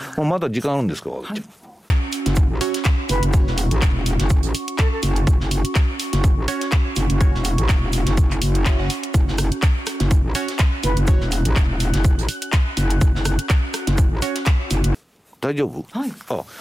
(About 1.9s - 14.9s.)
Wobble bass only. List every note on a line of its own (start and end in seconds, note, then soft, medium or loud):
2.26 2.48 F#1 medium
2.50 2.59 A1 loud
3.09 3.21 F#1 medium
3.23 3.45 F#1 medium
3.47 3.69 E1 loud
3.71 3.80 A1 medium
3.82 4.17 E1 loud
4.19 4.42 F#1 medium
4.44 4.53 A1 loud
5.03 5.25 F#1 medium
5.27 5.38 F#1 loud
5.40 5.63 F#1 loud
6.13 6.35 F#1 loud
6.37 6.46 A1 loud
6.96 7.08 F#1 medium
7.10 7.32 F#1 loud
7.34 7.56 E1 medium
7.58 7.67 A1 medium
7.69 8.05 E1 loud
8.07 8.40 F#1 loud
8.42 8.88 F#1 loud
9.14 9.25 F#1 loud
9.28 9.50 F#1 loud
10.00 10.22 F#1 loud
10.24 10.33 A1 loud
10.83 10.95 F#1 loud
10.97 11.19 F#1 loud
11.21 11.43 E1 loud
11.45 11.54 A1 medium
11.56 11.92 E1 loud
11.94 12.16 F#1 loud
12.18 12.27 A1 loud
12.77 13.00 F#1 medium
13.01 13.13 F#1 loud
13.15 13.37 F#1 medium
13.87 14.09 F#1 loud
14.11 14.21 A1 loud
14.71 14.82 F#1 medium
14.84 14.95 F#1 loud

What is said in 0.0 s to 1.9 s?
もうまだ時間あるんですか、はい、